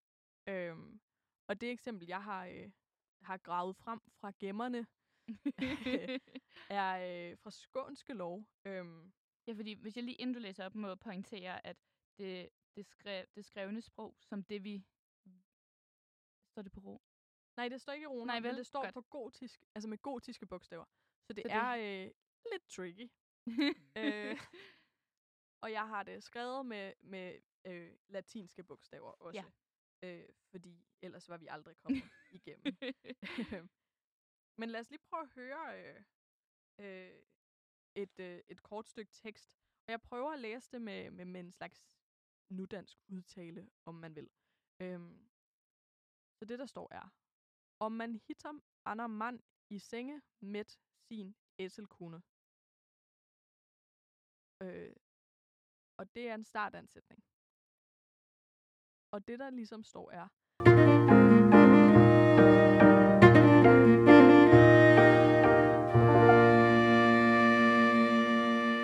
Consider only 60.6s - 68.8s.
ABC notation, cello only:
X:1
M:3/4
L:1/16
Q:1/4=136
K:Bb
V:1 name="Cello"
F E D2 C2 B,2 D C D2 | E8- E2 z2 | F E D2 C2 B,2 D C D2 | E8- E2 z2 |
B,12- | B,12 |]